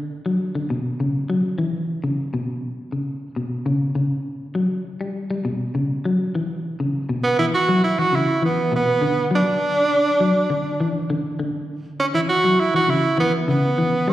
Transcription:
0.26 clean electric guitar F#3
0.55 clean electric guitar D3
0.70 clean electric guitar B2
1.00 clean electric guitar C#3
1.30 clean electric guitar F#3
1.58 clean electric guitar E3
2.04 clean electric guitar C#3
2.34 clean electric guitar B2
2.92 clean electric guitar C#3
3.36 clean electric guitar B2
3.66 clean electric guitar C#3
3.95 clean electric guitar C#3
4.55 clean electric guitar F#3
5.01 clean electric guitar G3
5.31 clean electric guitar G3
5.45 clean electric guitar B2
5.75 clean electric guitar C#3
6.05 clean electric guitar F#3
6.35 clean electric guitar E3
6.80 clean electric guitar C#3
7.09 clean electric guitar B2
7.24 tenor saxophone B3
7.39 clean electric guitar E3, tenor saxophone E4
7.54 tenor saxophone F#4
7.69 clean electric guitar F#3
7.84 tenor saxophone E4
7.99 clean electric guitar E3, tenor saxophone F#4
8.13 clean electric guitar C#3, tenor saxophone E4
8.42 clean electric guitar E3, tenor saxophone B3
8.72 clean electric guitar B2, tenor saxophone B3
9.02 clean electric guitar D3
9.31 clean electric guitar F#3
9.35 tenor saxophone D4
10.20 clean electric guitar F#3
10.50 clean electric guitar D3
10.80 clean electric guitar E3
11.10 clean electric guitar D3
11.39 clean electric guitar D3
12.00 tenor saxophone C#4
12.14 clean electric guitar E3, tenor saxophone E4
12.29 tenor saxophone F#4
12.44 clean electric guitar F#3
12.60 tenor saxophone E4
12.74 clean electric guitar E3, tenor saxophone F#4
12.88 clean electric guitar C#3, tenor saxophone E4
13.18 clean electric guitar E3, tenor saxophone B3
13.48 clean electric guitar C#3, tenor saxophone B3
13.78 clean electric guitar E3
14.08 clean electric guitar G3, tenor saxophone C#4

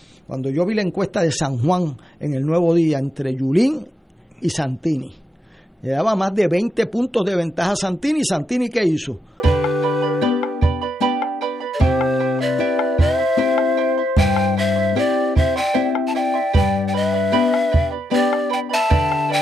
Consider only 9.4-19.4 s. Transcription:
9.43 nylon-string guitar D3, charango G4 B4 D5 G5 B5, quena G4, pan flute B4, bombo rim, bombo low
9.64 bombo rim
9.82 charango B4 D5 G5 B5, bombo rim
10.02 charango B4 D5 B5
10.21 nylon-string guitar B3 D4 G4, charango G4 B4 D5 G5 B5
10.43 bombo rim
10.61 charango B4 D5 G5 B5, bombo low
10.81 charango B4 D5 B5
11.00 nylon-string guitar B3 D4 G4, charango G4 B4 D5 G5 B5
11.22 bombo rim
11.41 charango B4 D5 G5 B5, bombo rim
11.60 charango B4 D5 B5
11.74 quena A4, pan flute D5
11.80 nylon-string guitar C3, charango E4 C5 E5 G5 C6, quena G4, pan flute C5, bombo rim, bombo low
12.01 bombo rim
12.19 charango E4 E5 G5 C6, bombo rim
12.39 charango E4 E5 C6, quena B4, pan flute D5
12.58 nylon-string guitar C4 E4 G4, charango E4 E5 G5
12.79 bombo rim
12.98 charango E4 E5 G5 C6, quena C5, pan flute E5, bombo low
13.18 charango E4 E5 C6
13.37 nylon-string guitar C4 E4 G4, charango E4 C5 E5 G5 C6
13.58 bombo rim
13.77 charango E4 E5 G5 C6, bombo rim
13.98 charango E4 E5 C6
14.16 nylon-string guitar G2, charango E4 C5 E5 G5 C6, quena C5, pan flute G5, bombo rim, bombo low
14.36 bombo rim
14.57 charango E4 E5 G5 C6, quena C5, pan flute E5, bombo rim
14.76 charango E4 E5 C6
14.95 nylon-string guitar C4 E4 G4, charango E4 C5 E5 G5 C6, quena G4, pan flute D5, bombo rim
15.35 charango E4 E5 G5 C6, quena C5, pan flute E5, bombo low
15.56 charango E4 E5 C6, quena D5, pan flute G5
15.74 nylon-string guitar C4 E4 G4, charango E4 C5 E5 G5 C6, bombo rim
15.95 bombo rim
16.07 quena E5, pan flute A5
16.15 charango E4 E5 G5 C6, quena D5, pan flute G5
16.34 charango E4 E5 C6
16.53 nylon-string guitar G2, charango G4 B4 D5 G5 B5, quena D5, pan flute G5, bombo rim, bombo low
16.85 quena D5, pan flute G5
16.93 charango B4 D5 G5 B5, quena B4, pan flute D#5, bombo rim
17.07 pan flute E5
17.13 charango B4 D5 B5
17.32 nylon-string guitar B3 D4 G4, charango G4 B4 D5 G5 B5
17.54 bombo rim
17.72 charango B4 D5 G5 B5, bombo low
17.91 charango B4 D5 B5
18.10 nylon-string guitar B3 D4 G4, charango G4 B4 D5 G5 B5, quena G4
18.14 pan flute D5
18.33 bombo rim
18.50 charango B4 D5 G5 B5, quena D5, pan flute G5, bombo rim
18.69 charango B4 D5 B5, quena E5
18.74 pan flute A5
18.89 nylon-string guitar D3, charango G4 B4 D5 G5 B5, bombo rim, bombo low
19.12 bombo rim
19.28 charango B4 D5 G5 B5, quena D5, bombo rim
19.33 pan flute G5

